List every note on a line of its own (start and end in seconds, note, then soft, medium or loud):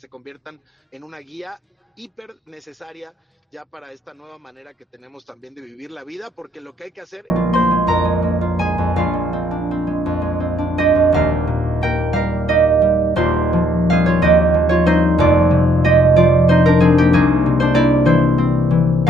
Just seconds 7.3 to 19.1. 7.30 8.95 A#1 medium
7.30 7.70 G#3 medium
7.30 7.52 A#3 medium
7.30 8.98 C#5 medium
7.30 8.98 C#6 loud
7.36 8.40 F4 medium
7.53 8.21 A#3 medium
7.53 11.19 C5 medium
7.53 8.11 C6 loud
7.71 8.04 G#3 soft
7.87 8.77 F2 medium
7.87 11.14 A#4 medium
7.87 11.78 A#5 loud
8.05 8.58 G#3 medium
8.22 11.80 A#3 medium
8.41 8.97 F4 medium
8.59 9.12 G#3 soft
8.59 11.19 G#4 medium
8.59 11.18 G#5 medium
8.78 8.99 F2 medium
8.96 11.18 A#1 medium
8.96 12.88 F4 medium
8.96 11.13 F5 medium
9.13 9.86 G#3 soft
9.33 9.70 C4 medium
9.51 10.57 D4 soft
9.71 10.39 C4 medium
9.87 10.20 G#3 soft
10.06 10.94 F2 soft
10.22 10.77 G#3 soft
10.40 11.17 C4 soft
10.58 11.17 D4 medium
10.78 11.17 G#3 soft
10.78 12.49 G4 medium
10.78 12.48 D#5 medium
10.95 11.17 F2 soft
11.12 13.15 D#1 medium
11.12 13.15 D#2 medium
11.12 11.83 A#4 medium
11.12 12.12 F5 medium
11.47 13.19 A#2 medium
11.82 13.19 A#3 medium
11.82 12.14 A#4 medium
11.82 15.23 G5 loud
12.13 12.80 G3 medium
12.13 13.20 A#4 medium
12.13 13.89 F5 loud
12.48 13.19 D#4 soft
12.48 14.23 G4 medium
12.48 13.20 D#5 loud
12.82 13.89 G3 medium
13.16 14.25 D#1 medium
13.16 14.21 D#2 medium
13.16 14.06 F4 medium
13.16 14.85 C5 loud
13.53 14.53 F3 medium
13.90 14.84 G3 medium
13.90 14.85 C4 medium
13.90 14.27 G#4 medium
13.90 17.14 F5 loud
14.06 14.69 F4 medium
14.06 14.35 C#5 medium
14.22 15.22 D#2 medium
14.22 15.23 G4 medium
14.22 15.22 D#5 loud
14.54 16.15 F3 medium
14.69 15.19 F4 medium
14.69 14.98 C#5 medium
14.86 15.22 G3 medium
14.86 16.47 C4 medium
14.86 15.22 D#4 medium
14.86 16.48 C5 loud
15.18 17.13 F1 medium
15.18 17.13 F2 medium
15.18 16.16 F4 medium
15.18 16.15 D5 loud
15.51 17.13 C3 medium
15.84 19.09 G#3 medium
15.84 16.97 G4 medium
15.84 16.38 D#5 loud
16.16 16.80 F3 medium
16.16 17.15 F4 medium
16.16 17.14 D5 loud
16.48 16.80 C4 medium
16.48 17.16 D#4 medium
16.48 17.59 C5 loud
16.66 17.16 D4 medium
16.66 16.92 A#4 loud
16.80 17.15 F3 medium
16.80 18.37 C4 medium
16.80 17.07 G#4 loud
16.98 17.13 A#3 medium
16.98 17.24 G4 loud
17.13 19.09 C2 medium
17.13 17.73 A#3 medium
17.13 19.07 G#4 loud
17.46 19.09 C3 medium
17.60 19.09 D4 medium
17.60 17.85 C5 loud
17.74 19.09 A#3 medium
17.74 18.06 E4 loud
17.74 18.28 D5 loud
18.05 18.69 E3 medium
18.05 19.09 E4 medium
18.05 19.09 C5 loud
18.38 19.09 C4 medium
18.71 19.08 E3 medium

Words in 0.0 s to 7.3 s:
se conviertan en una guía hiper necesaria ya para esta nueva manera que tenemos también de vivir la vida, porque lo que hay que hacer